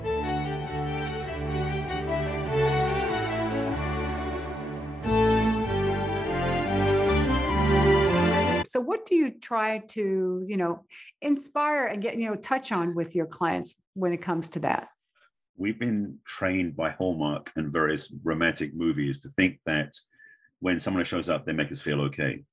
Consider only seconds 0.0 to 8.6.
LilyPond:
<<
  \new Staff \with { instrumentName = "Violin section" } { \time 6/8 \key d \major \tempo 4. = 98 a''8 fis''8 g''8 fis''8 g''8 fis''8 | e''8 fis''8 g''8 fis''8 e''8 d''8 | a''8 fis''8 g''8 fis''8 e''8 cis''8 | d''4. r4. |
\key f \lydian a''4. g''4. | f''4 g''4 d'''8 c'''8 | b''4. a''4. | }
  \new Staff \with { instrumentName = "Violin section" } { \time 6/8 \key d \major << { a'8 fis'8 g'8 fis'8 g'8 fis'8 | e'8 fis'8 g'8 fis'8 e'8 d'8 | a'8 fis'8 g'8 fis'8 e'8 cis'8 | d'4. r4. |
\key f \lydian a'4. g'4. | f'4 g'4 d''8 c''8 | d''2. | } \\ { r2. | r2. | r2. | r2. |
r2. | r2. | d'4. d'4. | } >> }
  \new Staff \with { instrumentName = "Cello section" } { \time 6/8 \key d \major d4. d4. | d4. d4. | cis4. a,4. | d2~ d8 r8 |
\key f \lydian r4. g'8 f'8 e'8 | d'2. | g'4. f'8 g'8 f'8 | }
  \new Staff \with { instrumentName = "Viola section" } { \time 6/8 \key d \major << { r4. a'4. | g'2. | fis'4. e'4. | fis'2~ fis'16 r8. |
\key f \lydian a4. g4. | f4 g4 d'8 c'8 | f'2. | } \\ { r2. | r2. | r2. | r2. |
r2. | r2. | g4. f8 a8 b8 | } >> }
  \new Staff \with { instrumentName = "Double bass section" } { \clef bass \time 6/8 \key d \major d,4. d,4. | d,4. d,4. | cis,4. a,,4. | d,2~ d,8 r8 |
\key f \lydian a,,4. g,,4. | f,,4 g,,4 d,8 c,8 | d,4. f,4. | }
>>